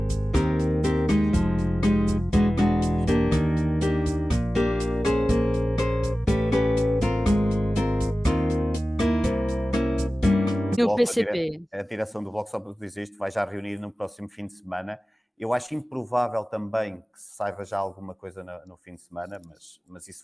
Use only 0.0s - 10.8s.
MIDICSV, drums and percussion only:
0, 0, Header, 1, 2, 480
1, 0, Start_track
1, 0, Tempo, 494234
1, 1295, Time_signature, 4, 2, 24, 8
1, 10465, End_track
2, 0, Start_track
2, 0, Title_t, "Drums"
2, 95, Note_on_c, 9, 36, 24
2, 96, Note_on_c, 9, 42, 27
2, 98, Note_on_c, 9, 82, 61
2, 192, Note_off_c, 9, 36, 0
2, 194, Note_off_c, 9, 42, 0
2, 195, Note_off_c, 9, 82, 0
2, 335, Note_on_c, 9, 36, 51
2, 335, Note_on_c, 9, 37, 53
2, 335, Note_on_c, 9, 42, 37
2, 342, Note_on_c, 9, 82, 60
2, 432, Note_off_c, 9, 36, 0
2, 432, Note_off_c, 9, 37, 0
2, 432, Note_off_c, 9, 42, 0
2, 439, Note_off_c, 9, 82, 0
2, 576, Note_on_c, 9, 42, 25
2, 584, Note_on_c, 9, 82, 26
2, 673, Note_off_c, 9, 42, 0
2, 681, Note_off_c, 9, 82, 0
2, 816, Note_on_c, 9, 82, 53
2, 819, Note_on_c, 9, 42, 40
2, 913, Note_off_c, 9, 82, 0
2, 916, Note_off_c, 9, 42, 0
2, 1057, Note_on_c, 9, 37, 60
2, 1057, Note_on_c, 9, 42, 26
2, 1058, Note_on_c, 9, 36, 22
2, 1061, Note_on_c, 9, 82, 62
2, 1154, Note_off_c, 9, 37, 0
2, 1154, Note_off_c, 9, 42, 0
2, 1155, Note_off_c, 9, 36, 0
2, 1158, Note_off_c, 9, 82, 0
2, 1299, Note_on_c, 9, 36, 54
2, 1302, Note_on_c, 9, 42, 38
2, 1303, Note_on_c, 9, 82, 59
2, 1396, Note_off_c, 9, 36, 0
2, 1399, Note_off_c, 9, 42, 0
2, 1401, Note_off_c, 9, 82, 0
2, 1539, Note_on_c, 9, 42, 22
2, 1544, Note_on_c, 9, 82, 25
2, 1636, Note_off_c, 9, 42, 0
2, 1641, Note_off_c, 9, 82, 0
2, 1776, Note_on_c, 9, 37, 57
2, 1776, Note_on_c, 9, 42, 38
2, 1787, Note_on_c, 9, 82, 49
2, 1873, Note_off_c, 9, 37, 0
2, 1873, Note_off_c, 9, 42, 0
2, 1884, Note_off_c, 9, 82, 0
2, 2019, Note_on_c, 9, 82, 63
2, 2021, Note_on_c, 9, 36, 23
2, 2022, Note_on_c, 9, 42, 24
2, 2116, Note_off_c, 9, 82, 0
2, 2118, Note_off_c, 9, 36, 0
2, 2119, Note_off_c, 9, 42, 0
2, 2261, Note_on_c, 9, 36, 51
2, 2261, Note_on_c, 9, 42, 39
2, 2265, Note_on_c, 9, 82, 59
2, 2358, Note_off_c, 9, 36, 0
2, 2358, Note_off_c, 9, 42, 0
2, 2362, Note_off_c, 9, 82, 0
2, 2500, Note_on_c, 9, 37, 57
2, 2500, Note_on_c, 9, 42, 25
2, 2510, Note_on_c, 9, 82, 28
2, 2597, Note_off_c, 9, 37, 0
2, 2597, Note_off_c, 9, 42, 0
2, 2607, Note_off_c, 9, 82, 0
2, 2740, Note_on_c, 9, 42, 42
2, 2749, Note_on_c, 9, 82, 53
2, 2837, Note_off_c, 9, 42, 0
2, 2846, Note_off_c, 9, 82, 0
2, 2983, Note_on_c, 9, 36, 21
2, 2983, Note_on_c, 9, 42, 28
2, 2991, Note_on_c, 9, 82, 64
2, 3080, Note_off_c, 9, 36, 0
2, 3080, Note_off_c, 9, 42, 0
2, 3089, Note_off_c, 9, 82, 0
2, 3223, Note_on_c, 9, 36, 55
2, 3224, Note_on_c, 9, 37, 54
2, 3224, Note_on_c, 9, 42, 44
2, 3232, Note_on_c, 9, 82, 61
2, 3320, Note_off_c, 9, 36, 0
2, 3321, Note_off_c, 9, 37, 0
2, 3321, Note_off_c, 9, 42, 0
2, 3329, Note_off_c, 9, 82, 0
2, 3463, Note_on_c, 9, 42, 28
2, 3470, Note_on_c, 9, 82, 24
2, 3560, Note_off_c, 9, 42, 0
2, 3567, Note_off_c, 9, 82, 0
2, 3701, Note_on_c, 9, 42, 44
2, 3708, Note_on_c, 9, 82, 50
2, 3798, Note_off_c, 9, 42, 0
2, 3805, Note_off_c, 9, 82, 0
2, 3941, Note_on_c, 9, 36, 23
2, 3942, Note_on_c, 9, 42, 27
2, 3950, Note_on_c, 9, 82, 60
2, 4038, Note_off_c, 9, 36, 0
2, 4039, Note_off_c, 9, 42, 0
2, 4047, Note_off_c, 9, 82, 0
2, 4178, Note_on_c, 9, 37, 51
2, 4178, Note_on_c, 9, 42, 38
2, 4181, Note_on_c, 9, 36, 52
2, 4194, Note_on_c, 9, 82, 63
2, 4276, Note_off_c, 9, 37, 0
2, 4276, Note_off_c, 9, 42, 0
2, 4278, Note_off_c, 9, 36, 0
2, 4291, Note_off_c, 9, 82, 0
2, 4419, Note_on_c, 9, 42, 24
2, 4430, Note_on_c, 9, 82, 26
2, 4516, Note_off_c, 9, 42, 0
2, 4527, Note_off_c, 9, 82, 0
2, 4662, Note_on_c, 9, 42, 39
2, 4668, Note_on_c, 9, 82, 54
2, 4759, Note_off_c, 9, 42, 0
2, 4765, Note_off_c, 9, 82, 0
2, 4899, Note_on_c, 9, 36, 24
2, 4902, Note_on_c, 9, 37, 57
2, 4902, Note_on_c, 9, 42, 26
2, 4909, Note_on_c, 9, 82, 61
2, 4996, Note_off_c, 9, 36, 0
2, 4999, Note_off_c, 9, 37, 0
2, 4999, Note_off_c, 9, 42, 0
2, 5006, Note_off_c, 9, 82, 0
2, 5136, Note_on_c, 9, 42, 37
2, 5137, Note_on_c, 9, 36, 54
2, 5146, Note_on_c, 9, 82, 61
2, 5234, Note_off_c, 9, 42, 0
2, 5235, Note_off_c, 9, 36, 0
2, 5243, Note_off_c, 9, 82, 0
2, 5378, Note_on_c, 9, 42, 24
2, 5383, Note_on_c, 9, 82, 24
2, 5476, Note_off_c, 9, 42, 0
2, 5480, Note_off_c, 9, 82, 0
2, 5615, Note_on_c, 9, 37, 57
2, 5615, Note_on_c, 9, 42, 40
2, 5622, Note_on_c, 9, 82, 50
2, 5712, Note_off_c, 9, 37, 0
2, 5712, Note_off_c, 9, 42, 0
2, 5719, Note_off_c, 9, 82, 0
2, 5856, Note_on_c, 9, 36, 23
2, 5859, Note_on_c, 9, 42, 25
2, 5867, Note_on_c, 9, 82, 65
2, 5953, Note_off_c, 9, 36, 0
2, 5956, Note_off_c, 9, 42, 0
2, 5964, Note_off_c, 9, 82, 0
2, 6095, Note_on_c, 9, 36, 54
2, 6096, Note_on_c, 9, 42, 40
2, 6105, Note_on_c, 9, 82, 62
2, 6192, Note_off_c, 9, 36, 0
2, 6193, Note_off_c, 9, 42, 0
2, 6202, Note_off_c, 9, 82, 0
2, 6334, Note_on_c, 9, 37, 56
2, 6334, Note_on_c, 9, 42, 24
2, 6339, Note_on_c, 9, 82, 27
2, 6431, Note_off_c, 9, 37, 0
2, 6431, Note_off_c, 9, 42, 0
2, 6436, Note_off_c, 9, 82, 0
2, 6574, Note_on_c, 9, 42, 40
2, 6578, Note_on_c, 9, 82, 54
2, 6671, Note_off_c, 9, 42, 0
2, 6675, Note_off_c, 9, 82, 0
2, 6810, Note_on_c, 9, 42, 27
2, 6813, Note_on_c, 9, 36, 25
2, 6814, Note_on_c, 9, 82, 62
2, 6907, Note_off_c, 9, 42, 0
2, 6910, Note_off_c, 9, 36, 0
2, 6911, Note_off_c, 9, 82, 0
2, 7050, Note_on_c, 9, 37, 56
2, 7050, Note_on_c, 9, 42, 40
2, 7053, Note_on_c, 9, 36, 55
2, 7059, Note_on_c, 9, 82, 62
2, 7147, Note_off_c, 9, 37, 0
2, 7147, Note_off_c, 9, 42, 0
2, 7150, Note_off_c, 9, 36, 0
2, 7156, Note_off_c, 9, 82, 0
2, 7294, Note_on_c, 9, 42, 27
2, 7296, Note_on_c, 9, 82, 25
2, 7391, Note_off_c, 9, 42, 0
2, 7393, Note_off_c, 9, 82, 0
2, 7534, Note_on_c, 9, 42, 43
2, 7537, Note_on_c, 9, 82, 50
2, 7631, Note_off_c, 9, 42, 0
2, 7634, Note_off_c, 9, 82, 0
2, 7772, Note_on_c, 9, 42, 27
2, 7773, Note_on_c, 9, 36, 24
2, 7781, Note_on_c, 9, 82, 62
2, 7869, Note_off_c, 9, 42, 0
2, 7870, Note_off_c, 9, 36, 0
2, 7878, Note_off_c, 9, 82, 0
2, 8013, Note_on_c, 9, 36, 54
2, 8013, Note_on_c, 9, 37, 54
2, 8013, Note_on_c, 9, 42, 41
2, 8013, Note_on_c, 9, 82, 60
2, 8110, Note_off_c, 9, 36, 0
2, 8110, Note_off_c, 9, 37, 0
2, 8110, Note_off_c, 9, 42, 0
2, 8110, Note_off_c, 9, 82, 0
2, 8253, Note_on_c, 9, 42, 27
2, 8262, Note_on_c, 9, 82, 27
2, 8350, Note_off_c, 9, 42, 0
2, 8359, Note_off_c, 9, 82, 0
2, 8490, Note_on_c, 9, 42, 42
2, 8503, Note_on_c, 9, 82, 55
2, 8587, Note_off_c, 9, 42, 0
2, 8600, Note_off_c, 9, 82, 0
2, 8732, Note_on_c, 9, 37, 58
2, 8732, Note_on_c, 9, 42, 27
2, 8733, Note_on_c, 9, 36, 25
2, 8738, Note_on_c, 9, 82, 62
2, 8829, Note_off_c, 9, 37, 0
2, 8829, Note_off_c, 9, 42, 0
2, 8830, Note_off_c, 9, 36, 0
2, 8835, Note_off_c, 9, 82, 0
2, 8971, Note_on_c, 9, 42, 41
2, 8972, Note_on_c, 9, 36, 57
2, 8978, Note_on_c, 9, 82, 62
2, 9068, Note_off_c, 9, 42, 0
2, 9070, Note_off_c, 9, 36, 0
2, 9075, Note_off_c, 9, 82, 0
2, 9211, Note_on_c, 9, 42, 26
2, 9223, Note_on_c, 9, 82, 26
2, 9308, Note_off_c, 9, 42, 0
2, 9321, Note_off_c, 9, 82, 0
2, 9453, Note_on_c, 9, 37, 58
2, 9453, Note_on_c, 9, 42, 39
2, 9550, Note_off_c, 9, 37, 0
2, 9550, Note_off_c, 9, 42, 0
2, 9693, Note_on_c, 9, 36, 23
2, 9693, Note_on_c, 9, 42, 25
2, 9700, Note_on_c, 9, 82, 64
2, 9790, Note_off_c, 9, 36, 0
2, 9790, Note_off_c, 9, 42, 0
2, 9797, Note_off_c, 9, 82, 0
2, 9930, Note_on_c, 9, 42, 36
2, 9932, Note_on_c, 9, 36, 55
2, 9945, Note_on_c, 9, 82, 60
2, 10027, Note_off_c, 9, 42, 0
2, 10029, Note_off_c, 9, 36, 0
2, 10042, Note_off_c, 9, 82, 0
2, 10168, Note_on_c, 9, 37, 57
2, 10168, Note_on_c, 9, 42, 24
2, 10189, Note_on_c, 9, 82, 26
2, 10265, Note_off_c, 9, 37, 0
2, 10265, Note_off_c, 9, 42, 0
2, 10286, Note_off_c, 9, 82, 0
2, 10413, Note_on_c, 9, 48, 37
2, 10422, Note_on_c, 9, 82, 55
2, 10465, Note_off_c, 9, 48, 0
2, 10465, Note_off_c, 9, 82, 0
2, 10465, End_track
0, 0, End_of_file